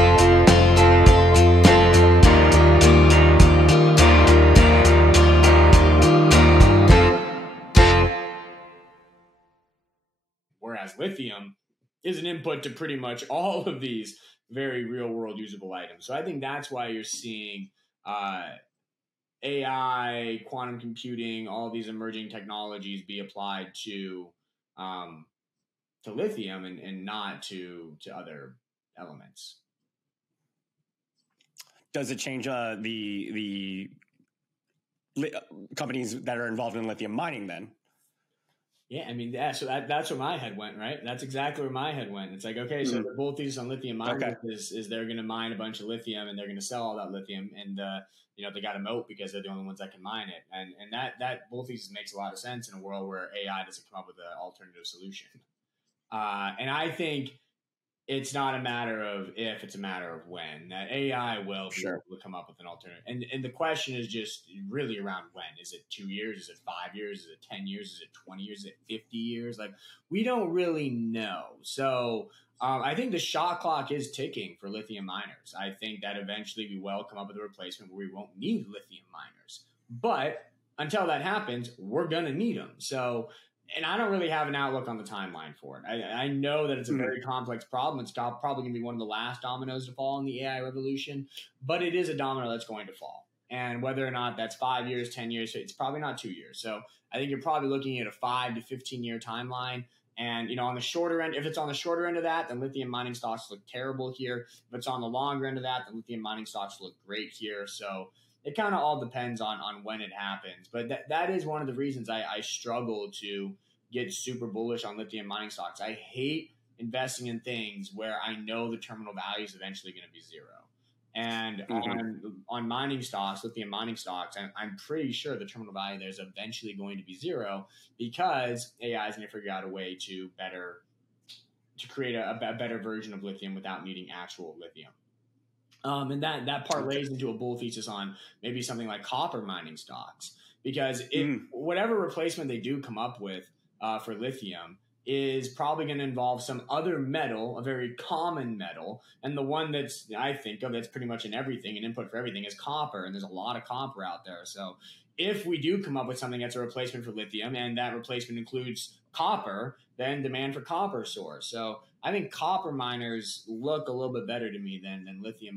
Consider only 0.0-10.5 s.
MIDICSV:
0, 0, Header, 1, 6, 480
1, 0, Start_track
1, 0, Tempo, 582524
1, 1842, Time_signature, 4, 2, 24, 8
1, 8650, End_track
2, 0, Start_track
2, 0, Title_t, "Tonewheel organ"
2, 0, Program_c, 0, 16
2, 0, Note_on_c, 0, 69, 72
2, 0, Note_on_c, 0, 75, 62
2, 0, Note_on_c, 0, 84, 75
2, 1798, Note_off_c, 0, 84, 0
2, 1802, Note_off_c, 0, 69, 0
2, 1824, Note_off_c, 0, 75, 0
2, 1850, Note_on_c, 0, 87, 72
2, 1851, Note_on_c, 0, 77, 60
2, 1855, Note_on_c, 0, 67, 68
2, 5654, Note_off_c, 0, 87, 0
2, 5655, Note_off_c, 0, 77, 0
2, 5657, Note_off_c, 0, 67, 0
2, 5690, Note_on_c, 0, 60, 65
2, 5691, Note_on_c, 0, 69, 57
2, 5698, Note_on_c, 0, 77, 78
2, 5910, Note_off_c, 0, 60, 0
2, 5910, Note_off_c, 0, 69, 0
2, 5914, Note_off_c, 0, 77, 0
2, 8650, End_track
3, 0, Start_track
3, 0, Title_t, "Steel-string acoustic guitar"
3, 0, Program_c, 1, 25
3, 0, Note_on_c, 1, 53, 83
3, 0, Note_on_c, 1, 60, 88
3, 0, Note_on_c, 1, 65, 80
3, 0, Note_on_c, 1, 69, 99
3, 136, Note_off_c, 1, 69, 0
3, 146, Note_on_c, 1, 69, 58
3, 152, Note_off_c, 1, 65, 0
3, 153, Note_off_c, 1, 53, 0
3, 155, Note_off_c, 1, 60, 0
3, 162, Note_on_c, 1, 65, 59
3, 171, Note_on_c, 1, 60, 50
3, 387, Note_off_c, 1, 60, 0
3, 389, Note_on_c, 1, 53, 89
3, 391, Note_off_c, 1, 65, 0
3, 392, Note_off_c, 1, 69, 0
3, 397, Note_on_c, 1, 60, 85
3, 401, Note_on_c, 1, 65, 98
3, 403, Note_on_c, 1, 69, 93
3, 618, Note_off_c, 1, 69, 0
3, 627, Note_on_c, 1, 69, 61
3, 632, Note_off_c, 1, 65, 0
3, 634, Note_off_c, 1, 53, 0
3, 638, Note_off_c, 1, 60, 0
3, 642, Note_on_c, 1, 65, 52
3, 650, Note_on_c, 1, 60, 51
3, 872, Note_off_c, 1, 60, 0
3, 874, Note_off_c, 1, 69, 0
3, 874, Note_on_c, 1, 53, 62
3, 881, Note_off_c, 1, 65, 0
3, 882, Note_on_c, 1, 60, 76
3, 889, Note_on_c, 1, 65, 62
3, 895, Note_on_c, 1, 69, 79
3, 1097, Note_off_c, 1, 69, 0
3, 1107, Note_on_c, 1, 69, 61
3, 1109, Note_off_c, 1, 65, 0
3, 1117, Note_off_c, 1, 53, 0
3, 1119, Note_on_c, 1, 65, 56
3, 1121, Note_off_c, 1, 60, 0
3, 1130, Note_on_c, 1, 60, 50
3, 1347, Note_off_c, 1, 60, 0
3, 1348, Note_on_c, 1, 53, 91
3, 1350, Note_off_c, 1, 65, 0
3, 1354, Note_off_c, 1, 69, 0
3, 1357, Note_on_c, 1, 60, 100
3, 1360, Note_on_c, 1, 65, 93
3, 1365, Note_on_c, 1, 69, 94
3, 1580, Note_off_c, 1, 69, 0
3, 1589, Note_on_c, 1, 69, 55
3, 1591, Note_off_c, 1, 65, 0
3, 1595, Note_off_c, 1, 53, 0
3, 1599, Note_off_c, 1, 60, 0
3, 1601, Note_on_c, 1, 65, 48
3, 1615, Note_on_c, 1, 60, 53
3, 1836, Note_off_c, 1, 69, 0
3, 1839, Note_off_c, 1, 65, 0
3, 1839, Note_on_c, 1, 51, 85
3, 1844, Note_on_c, 1, 53, 85
3, 1845, Note_off_c, 1, 60, 0
3, 1848, Note_on_c, 1, 58, 97
3, 1849, Note_on_c, 1, 65, 89
3, 1855, Note_on_c, 1, 67, 89
3, 2072, Note_off_c, 1, 67, 0
3, 2080, Note_off_c, 1, 51, 0
3, 2082, Note_on_c, 1, 67, 69
3, 2083, Note_off_c, 1, 53, 0
3, 2084, Note_off_c, 1, 65, 0
3, 2085, Note_off_c, 1, 58, 0
3, 2094, Note_on_c, 1, 65, 58
3, 2105, Note_on_c, 1, 58, 54
3, 2322, Note_off_c, 1, 67, 0
3, 2324, Note_off_c, 1, 58, 0
3, 2325, Note_on_c, 1, 51, 76
3, 2326, Note_off_c, 1, 65, 0
3, 2331, Note_on_c, 1, 53, 81
3, 2334, Note_on_c, 1, 58, 93
3, 2336, Note_on_c, 1, 65, 97
3, 2337, Note_on_c, 1, 67, 93
3, 2549, Note_off_c, 1, 67, 0
3, 2559, Note_on_c, 1, 67, 61
3, 2561, Note_off_c, 1, 65, 0
3, 2564, Note_off_c, 1, 51, 0
3, 2567, Note_off_c, 1, 53, 0
3, 2568, Note_off_c, 1, 58, 0
3, 2578, Note_on_c, 1, 58, 49
3, 2797, Note_off_c, 1, 58, 0
3, 2797, Note_on_c, 1, 53, 63
3, 2801, Note_off_c, 1, 67, 0
3, 2807, Note_on_c, 1, 58, 64
3, 2812, Note_on_c, 1, 65, 69
3, 2818, Note_on_c, 1, 67, 71
3, 3028, Note_off_c, 1, 67, 0
3, 3037, Note_off_c, 1, 65, 0
3, 3038, Note_on_c, 1, 67, 62
3, 3040, Note_off_c, 1, 53, 0
3, 3045, Note_off_c, 1, 58, 0
3, 3047, Note_on_c, 1, 65, 57
3, 3061, Note_on_c, 1, 58, 51
3, 3270, Note_off_c, 1, 58, 0
3, 3271, Note_on_c, 1, 51, 90
3, 3273, Note_off_c, 1, 65, 0
3, 3276, Note_off_c, 1, 67, 0
3, 3278, Note_on_c, 1, 53, 102
3, 3280, Note_on_c, 1, 58, 93
3, 3283, Note_on_c, 1, 65, 94
3, 3286, Note_on_c, 1, 67, 93
3, 3508, Note_off_c, 1, 67, 0
3, 3517, Note_off_c, 1, 51, 0
3, 3517, Note_off_c, 1, 65, 0
3, 3517, Note_on_c, 1, 67, 62
3, 3521, Note_off_c, 1, 53, 0
3, 3522, Note_off_c, 1, 58, 0
3, 3527, Note_on_c, 1, 65, 55
3, 3543, Note_on_c, 1, 58, 50
3, 3748, Note_off_c, 1, 58, 0
3, 3751, Note_on_c, 1, 51, 82
3, 3754, Note_off_c, 1, 65, 0
3, 3755, Note_on_c, 1, 53, 96
3, 3756, Note_off_c, 1, 67, 0
3, 3758, Note_on_c, 1, 58, 82
3, 3763, Note_on_c, 1, 65, 93
3, 3766, Note_on_c, 1, 67, 93
3, 3982, Note_off_c, 1, 67, 0
3, 3992, Note_on_c, 1, 67, 61
3, 3993, Note_off_c, 1, 65, 0
3, 3997, Note_off_c, 1, 51, 0
3, 3999, Note_off_c, 1, 53, 0
3, 4001, Note_off_c, 1, 58, 0
3, 4003, Note_on_c, 1, 65, 58
3, 4015, Note_on_c, 1, 58, 51
3, 4234, Note_off_c, 1, 58, 0
3, 4238, Note_off_c, 1, 65, 0
3, 4238, Note_off_c, 1, 67, 0
3, 4239, Note_on_c, 1, 51, 84
3, 4241, Note_on_c, 1, 53, 84
3, 4244, Note_on_c, 1, 58, 90
3, 4248, Note_on_c, 1, 65, 94
3, 4253, Note_on_c, 1, 67, 83
3, 4464, Note_off_c, 1, 67, 0
3, 4474, Note_on_c, 1, 67, 61
3, 4477, Note_off_c, 1, 65, 0
3, 4481, Note_off_c, 1, 51, 0
3, 4482, Note_off_c, 1, 53, 0
3, 4484, Note_off_c, 1, 58, 0
3, 4487, Note_on_c, 1, 65, 59
3, 4498, Note_on_c, 1, 58, 50
3, 4712, Note_off_c, 1, 58, 0
3, 4717, Note_on_c, 1, 53, 64
3, 4719, Note_off_c, 1, 67, 0
3, 4721, Note_off_c, 1, 65, 0
3, 4722, Note_on_c, 1, 58, 75
3, 4731, Note_on_c, 1, 65, 68
3, 4739, Note_on_c, 1, 67, 67
3, 4947, Note_off_c, 1, 67, 0
3, 4957, Note_on_c, 1, 67, 62
3, 4958, Note_off_c, 1, 65, 0
3, 4960, Note_off_c, 1, 53, 0
3, 4963, Note_off_c, 1, 58, 0
3, 4968, Note_on_c, 1, 65, 57
3, 4977, Note_on_c, 1, 58, 52
3, 5195, Note_off_c, 1, 58, 0
3, 5196, Note_on_c, 1, 51, 81
3, 5200, Note_off_c, 1, 67, 0
3, 5201, Note_off_c, 1, 65, 0
3, 5202, Note_on_c, 1, 53, 91
3, 5205, Note_on_c, 1, 58, 91
3, 5210, Note_on_c, 1, 65, 104
3, 5212, Note_on_c, 1, 67, 103
3, 5428, Note_off_c, 1, 67, 0
3, 5437, Note_on_c, 1, 67, 57
3, 5439, Note_off_c, 1, 51, 0
3, 5440, Note_off_c, 1, 65, 0
3, 5443, Note_off_c, 1, 53, 0
3, 5444, Note_off_c, 1, 58, 0
3, 5450, Note_on_c, 1, 65, 50
3, 5457, Note_on_c, 1, 58, 45
3, 5666, Note_on_c, 1, 53, 76
3, 5671, Note_off_c, 1, 58, 0
3, 5672, Note_off_c, 1, 65, 0
3, 5675, Note_on_c, 1, 60, 68
3, 5680, Note_off_c, 1, 67, 0
3, 5682, Note_on_c, 1, 65, 82
3, 5688, Note_on_c, 1, 69, 82
3, 5818, Note_off_c, 1, 53, 0
3, 5822, Note_off_c, 1, 60, 0
3, 5826, Note_off_c, 1, 65, 0
3, 5829, Note_off_c, 1, 69, 0
3, 6384, Note_on_c, 1, 53, 82
3, 6394, Note_on_c, 1, 60, 82
3, 6400, Note_on_c, 1, 65, 82
3, 6406, Note_on_c, 1, 69, 89
3, 6585, Note_off_c, 1, 53, 0
3, 6590, Note_off_c, 1, 60, 0
3, 6593, Note_off_c, 1, 65, 0
3, 6596, Note_off_c, 1, 69, 0
3, 8650, End_track
4, 0, Start_track
4, 0, Title_t, "Clean electric guitar"
4, 0, Program_c, 2, 27
4, 666, Note_on_c, 2, 53, 72
4, 1355, Note_off_c, 2, 53, 0
4, 1856, Note_on_c, 2, 55, 99
4, 1862, Note_on_c, 2, 63, 104
4, 1868, Note_on_c, 2, 70, 102
4, 2559, Note_off_c, 2, 70, 0
4, 2563, Note_on_c, 2, 70, 92
4, 2566, Note_off_c, 2, 63, 0
4, 2569, Note_on_c, 2, 63, 85
4, 2574, Note_off_c, 2, 55, 0
4, 2577, Note_on_c, 2, 55, 75
4, 2585, Note_on_c, 2, 53, 74
4, 2590, Note_on_c, 2, 51, 70
4, 3265, Note_off_c, 2, 51, 0
4, 3269, Note_off_c, 2, 70, 0
4, 3272, Note_off_c, 2, 63, 0
4, 3276, Note_off_c, 2, 55, 0
4, 3285, Note_off_c, 2, 53, 0
4, 3293, Note_on_c, 2, 55, 95
4, 3302, Note_on_c, 2, 63, 87
4, 3307, Note_on_c, 2, 70, 101
4, 3754, Note_off_c, 2, 55, 0
4, 3758, Note_off_c, 2, 63, 0
4, 3761, Note_off_c, 2, 70, 0
4, 3767, Note_on_c, 2, 55, 99
4, 3775, Note_on_c, 2, 63, 92
4, 3780, Note_on_c, 2, 70, 113
4, 4464, Note_off_c, 2, 70, 0
4, 4470, Note_off_c, 2, 63, 0
4, 4471, Note_off_c, 2, 55, 0
4, 4473, Note_on_c, 2, 70, 95
4, 4480, Note_on_c, 2, 63, 84
4, 4490, Note_on_c, 2, 55, 76
4, 4495, Note_on_c, 2, 53, 75
4, 4500, Note_on_c, 2, 51, 67
4, 5184, Note_off_c, 2, 70, 0
4, 5186, Note_off_c, 2, 51, 0
4, 5187, Note_off_c, 2, 63, 0
4, 5192, Note_off_c, 2, 55, 0
4, 5195, Note_off_c, 2, 53, 0
4, 5216, Note_on_c, 2, 55, 88
4, 5223, Note_on_c, 2, 63, 85
4, 5228, Note_on_c, 2, 70, 87
4, 5675, Note_off_c, 2, 55, 0
4, 5678, Note_off_c, 2, 63, 0
4, 5681, Note_off_c, 2, 70, 0
4, 8650, End_track
5, 0, Start_track
5, 0, Title_t, "Fingered electric bass"
5, 0, Program_c, 3, 33
5, 0, Note_on_c, 3, 29, 94
5, 146, Note_off_c, 3, 29, 0
5, 150, Note_on_c, 3, 29, 85
5, 384, Note_off_c, 3, 29, 0
5, 390, Note_on_c, 3, 29, 90
5, 854, Note_off_c, 3, 29, 0
5, 879, Note_on_c, 3, 29, 94
5, 1109, Note_off_c, 3, 29, 0
5, 1118, Note_on_c, 3, 41, 89
5, 1349, Note_off_c, 3, 41, 0
5, 1354, Note_on_c, 3, 29, 84
5, 1587, Note_off_c, 3, 29, 0
5, 1597, Note_on_c, 3, 41, 82
5, 1829, Note_off_c, 3, 41, 0
5, 1841, Note_on_c, 3, 39, 94
5, 2071, Note_off_c, 3, 39, 0
5, 2082, Note_on_c, 3, 39, 84
5, 2312, Note_off_c, 3, 39, 0
5, 2316, Note_on_c, 3, 39, 95
5, 2779, Note_off_c, 3, 39, 0
5, 2802, Note_on_c, 3, 39, 85
5, 3032, Note_off_c, 3, 39, 0
5, 3042, Note_on_c, 3, 51, 91
5, 3272, Note_off_c, 3, 51, 0
5, 3281, Note_on_c, 3, 39, 96
5, 3512, Note_off_c, 3, 39, 0
5, 3521, Note_on_c, 3, 39, 79
5, 3752, Note_off_c, 3, 39, 0
5, 3761, Note_on_c, 3, 39, 97
5, 3985, Note_off_c, 3, 39, 0
5, 3990, Note_on_c, 3, 39, 94
5, 4226, Note_off_c, 3, 39, 0
5, 4241, Note_on_c, 3, 39, 90
5, 4701, Note_off_c, 3, 39, 0
5, 4724, Note_on_c, 3, 39, 98
5, 4953, Note_off_c, 3, 39, 0
5, 4969, Note_on_c, 3, 51, 87
5, 5196, Note_off_c, 3, 51, 0
5, 5200, Note_on_c, 3, 39, 90
5, 5431, Note_off_c, 3, 39, 0
5, 5441, Note_on_c, 3, 43, 92
5, 5671, Note_off_c, 3, 43, 0
5, 5682, Note_on_c, 3, 29, 94
5, 5816, Note_off_c, 3, 29, 0
5, 6401, Note_on_c, 3, 29, 93
5, 6624, Note_off_c, 3, 29, 0
5, 8650, End_track
6, 0, Start_track
6, 0, Title_t, "Drums"
6, 152, Note_on_c, 9, 42, 69
6, 234, Note_off_c, 9, 42, 0
6, 391, Note_on_c, 9, 42, 88
6, 392, Note_on_c, 9, 38, 112
6, 473, Note_off_c, 9, 42, 0
6, 474, Note_off_c, 9, 38, 0
6, 635, Note_on_c, 9, 42, 57
6, 718, Note_off_c, 9, 42, 0
6, 877, Note_on_c, 9, 42, 82
6, 879, Note_on_c, 9, 36, 86
6, 960, Note_off_c, 9, 42, 0
6, 961, Note_off_c, 9, 36, 0
6, 1118, Note_on_c, 9, 42, 65
6, 1201, Note_off_c, 9, 42, 0
6, 1358, Note_on_c, 9, 42, 98
6, 1359, Note_on_c, 9, 38, 116
6, 1440, Note_off_c, 9, 42, 0
6, 1441, Note_off_c, 9, 38, 0
6, 1598, Note_on_c, 9, 42, 63
6, 1680, Note_off_c, 9, 42, 0
6, 1836, Note_on_c, 9, 42, 85
6, 1839, Note_on_c, 9, 36, 97
6, 1918, Note_off_c, 9, 42, 0
6, 1922, Note_off_c, 9, 36, 0
6, 2075, Note_on_c, 9, 42, 69
6, 2157, Note_off_c, 9, 42, 0
6, 2316, Note_on_c, 9, 42, 96
6, 2398, Note_off_c, 9, 42, 0
6, 2556, Note_on_c, 9, 42, 74
6, 2639, Note_off_c, 9, 42, 0
6, 2799, Note_on_c, 9, 42, 100
6, 2802, Note_on_c, 9, 36, 80
6, 2881, Note_off_c, 9, 42, 0
6, 2884, Note_off_c, 9, 36, 0
6, 3037, Note_on_c, 9, 42, 74
6, 3120, Note_off_c, 9, 42, 0
6, 3280, Note_on_c, 9, 42, 91
6, 3362, Note_off_c, 9, 42, 0
6, 3520, Note_on_c, 9, 42, 72
6, 3602, Note_off_c, 9, 42, 0
6, 3759, Note_on_c, 9, 42, 84
6, 3761, Note_on_c, 9, 36, 112
6, 3841, Note_off_c, 9, 42, 0
6, 3844, Note_off_c, 9, 36, 0
6, 3996, Note_on_c, 9, 42, 69
6, 4079, Note_off_c, 9, 42, 0
6, 4236, Note_on_c, 9, 42, 87
6, 4318, Note_off_c, 9, 42, 0
6, 4480, Note_on_c, 9, 42, 59
6, 4563, Note_off_c, 9, 42, 0
6, 4720, Note_on_c, 9, 42, 88
6, 4721, Note_on_c, 9, 36, 85
6, 4803, Note_off_c, 9, 42, 0
6, 4804, Note_off_c, 9, 36, 0
6, 4960, Note_on_c, 9, 42, 62
6, 5042, Note_off_c, 9, 42, 0
6, 5202, Note_on_c, 9, 42, 92
6, 5285, Note_off_c, 9, 42, 0
6, 5442, Note_on_c, 9, 36, 80
6, 5443, Note_on_c, 9, 42, 64
6, 5525, Note_off_c, 9, 36, 0
6, 5526, Note_off_c, 9, 42, 0
6, 5682, Note_on_c, 9, 36, 97
6, 5683, Note_on_c, 9, 38, 83
6, 5765, Note_off_c, 9, 36, 0
6, 5766, Note_off_c, 9, 38, 0
6, 6397, Note_on_c, 9, 49, 84
6, 6402, Note_on_c, 9, 36, 98
6, 6479, Note_off_c, 9, 49, 0
6, 6484, Note_off_c, 9, 36, 0
6, 8650, End_track
0, 0, End_of_file